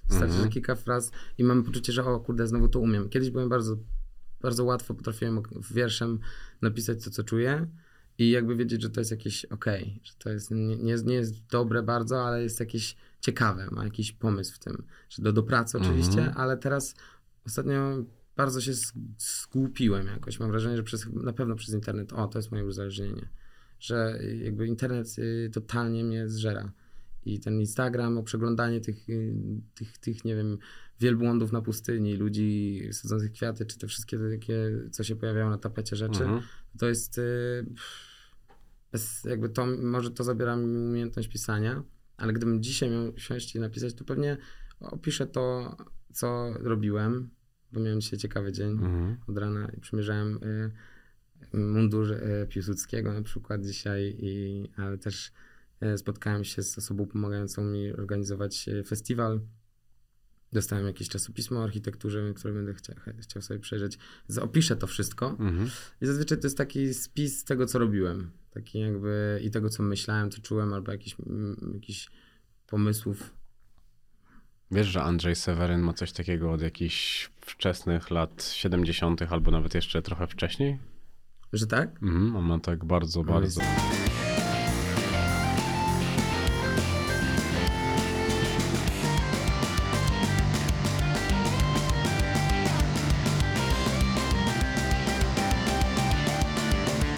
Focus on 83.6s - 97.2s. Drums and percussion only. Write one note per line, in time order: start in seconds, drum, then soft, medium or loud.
83.62 snare medium
83.77 snare medium
83.92 snare medium
84.06 kick loud
84.06 crash loud
84.37 snare loud
84.37 open hi-hat medium
84.67 open hi-hat medium
84.97 snare loud
84.97 open hi-hat medium
85.28 open hi-hat medium
85.57 snare loud
85.57 open hi-hat medium
85.88 open hi-hat medium
86.18 snare loud
86.18 open hi-hat medium
86.47 kick loud
86.47 open hi-hat medium
86.77 snare loud
86.77 open hi-hat medium
87.07 open hi-hat medium
87.37 snare loud
87.37 open hi-hat medium
87.67 kick loud
87.67 open hi-hat medium
87.97 snare loud
87.97 open hi-hat medium
88.29 snare medium
88.43 snare medium
88.59 snare medium
88.74 snare medium
88.88 kick loud
88.88 crash loud
89.03 snare loud
89.17 kick loud
89.17 ride medium
89.33 snare loud
89.48 kick loud
89.48 ride medium
89.63 snare loud
89.77 kick loud
89.77 ride medium
89.93 snare loud
90.07 kick loud
90.07 ride medium
90.23 snare loud
90.38 kick loud
90.38 ride medium
90.54 snare loud
90.68 kick loud
90.68 ride medium
90.85 snare loud
90.99 kick loud
90.99 ride medium
91.15 snare loud
91.30 kick loud
91.30 ride medium
91.45 snare loud
91.60 kick loud
91.60 ride medium
91.76 snare loud
91.89 kick loud
91.89 ride medium
92.05 snare loud
92.19 kick loud
92.19 ride medium
92.35 snare loud
92.49 kick loud
92.49 ride medium
92.65 snare loud
92.80 kick loud
92.80 ride medium
92.96 snare loud
93.10 kick loud
93.10 ride medium
93.26 snare loud
93.40 kick loud
93.40 ride medium
93.56 snare loud
93.70 kick loud
93.70 crash medium
93.86 snare loud
94.01 kick loud
94.01 ride medium
94.17 snare loud
94.31 kick loud
94.31 ride medium
94.47 snare loud
94.61 kick loud
94.61 ride medium
94.77 snare loud
94.91 kick loud
94.91 ride medium
95.07 snare loud
95.21 kick loud
95.21 ride medium
95.37 snare loud
95.51 kick loud
95.51 ride medium
95.67 snare loud
95.81 kick loud
95.81 ride medium
95.97 snare loud
96.11 kick loud
96.11 ride medium
96.27 snare loud
96.42 kick loud
96.42 ride medium
96.57 snare loud
96.71 kick loud
96.71 ride medium
96.87 snare loud
97.01 kick loud
97.01 ride medium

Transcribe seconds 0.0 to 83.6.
Wystarczy, że kilka fraz i mam poczucie, że o kurde, znowu to umiem. Kiedyś byłem bardzo, bardzo łatwo, potrafiłem wierszem napisać to, co czuję i jakby wiedzieć, że to jest jakieś okej, że to jest, nie, nie, jest, nie jest dobre bardzo, ale jest jakieś ciekawe, ma jakiś pomysł w tym, że do, do pracy oczywiście, ale teraz ostatnio bardzo się zgłupiłem jakoś. Mam wrażenie, że przez, na pewno przez internet, o, to jest moje uzależnienie, że jakby internet y, totalnie mnie zżera. I ten Instagram, o przeglądanie tych, y, tych, tych, nie wiem, wielbłądów na pustyni, ludzi sadzących kwiaty, czy te wszystkie takie, co się pojawiają na tapecie rzeczy, Mhm. to jest y, bez, jakby to, może to zabiera mi umiejętność pisania, ale gdybym dzisiaj miał siąść i napisać, to pewnie opiszę to, co robiłem, bo miałem dzisiaj ciekawy dzień Mhm. od rana i przymierzałem y, mundur y, Piłsudskiego na przykład dzisiaj, i, ale też y, spotkałem się z osobą pomagającą mi organizować y, festiwal. Dostałem jakieś czasopismo o architekturze, które będę chciał, chciał sobie przejrzeć. Opiszę to wszystko. Mhm. I zazwyczaj to jest taki spis tego, co robiłem. Taki jakby i tego, co myślałem, co czułem, albo jakiś, mm, jakiś pomysłów. Wiesz, że Andrzej Seweryn ma coś takiego od jakichś wczesnych lat 70., albo nawet jeszcze trochę wcześniej? Że tak? Mhm, on ma tak bardzo, On jest bardzo.